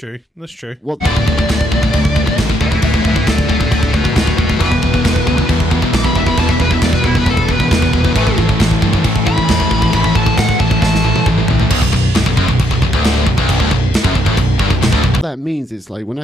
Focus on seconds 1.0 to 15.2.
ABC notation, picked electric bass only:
X:1
M:4/4
L:1/16
Q:1/4=135
K:Bm
V:1 name="Picked electric bass" clef=bass
D,,,2 D,,,2 D,,,2 B,,,2 D,,4 A,,,2 D,,,2 | D,,,2 D,,,2 D,,2 D,,,2 D,,,4 D,,,2 ^D,,,2 | E,,,2 E,,,2 E,,,2 D,,2 E,,4 B,,,2 E,,,2 | E,,,2 E,,,2 E,,2 E,,,2 E,,,4 E,,,2 E,,,2 |
A,,,2 A,,,2 A,,,2 G,,2 A,,4 E,,2 A,,,2 | A,,,2 A,,,2 A,,2 A,,,2 A,,,4 A,,,2 ^A,,,2 | B,,,, B,,,, B,,,,2 B,,,, B,,,, F,,, B,,,, B,,,, B,,,, B,,,, D,,,3 B,,,, B,,,,- | B,,,, D,,, B,,,,2 z F,,, B,,,, A,,, B,,,,2 G,,, B,,,, B,,,, D,,, B,,,, B,,,, |]